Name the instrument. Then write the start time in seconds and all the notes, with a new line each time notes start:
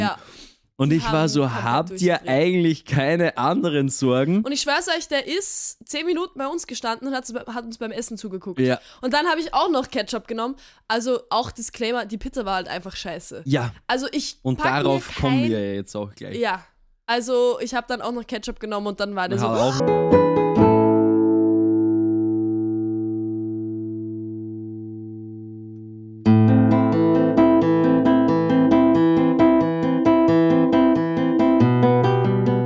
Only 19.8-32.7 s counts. nylon-string guitar
Already playing: E3 B3 C#5
19.87 G#4
20.11 D4 B4
20.36 G#4
20.55 A2 C#4 E4
20.61 A4
26.26 A2
26.48 C4
26.71 C4 E4
26.92 E3
27.15 C4
27.37 C4 E4
27.61 E3
27.84 C4
28.05 C4 E4
28.28 E3
28.49 C4
28.71 C4 E4
28.95 E3
29.17 C4
29.39 C4 E4
29.61 E3
29.83 C4
30.05 C4 E4
30.28 E3
30.50 C4
30.72 C4 E4
30.95 E3
31.17 C4
31.39 C4 E4
31.60 B2
31.83 B3
32.03 B3 G4
32.24 G3
32.46 B3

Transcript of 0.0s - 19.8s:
ja. Und ich war so, habt ihr eigentlich keine anderen Sorgen? Und ich schwör's euch, der ist zehn Minuten bei uns gestanden und hat, hat uns beim Essen zugeguckt. Ja. Und dann habe ich auch noch Ketchup genommen. Also auch Disclaimer, die Pizza war halt einfach scheiße. Ja. Also ich Und darauf kein, kommen wir ja jetzt auch gleich. Ja. Also ich habe dann auch noch Ketchup genommen und dann war der so, Hat auch